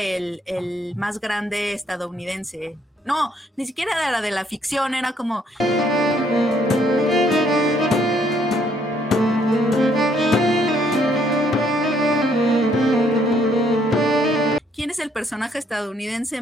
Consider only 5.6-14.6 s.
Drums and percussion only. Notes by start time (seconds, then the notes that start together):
5.71 frame drum
6.11 frame drum
6.51 riq, frame drum
6.70 riq, frame drum
7.11 riq, frame drum
7.31 riq, frame drum
7.71 frame drum
7.91 riq, frame drum
8.32 riq, frame drum
8.51 riq, frame drum
8.92 frame drum
9.11 riq, frame drum
9.52 riq, frame drum
9.72 riq, frame drum
10.13 frame drum
10.32 riq, frame drum
10.92 riq, frame drum
11.13 frame drum
11.32 riq, frame drum
11.53 frame drum
11.92 frame drum
12.12 frame drum
12.33 frame drum
12.53 frame drum
12.73 frame drum
13.13 frame drum
13.32 frame drum
13.53 frame drum
13.73 frame drum
13.92 frame drum
14.32 frame drum
14.52 frame drum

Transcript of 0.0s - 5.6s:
el, el más grande estadounidense. No, ni siquiera era de la ficción, era como,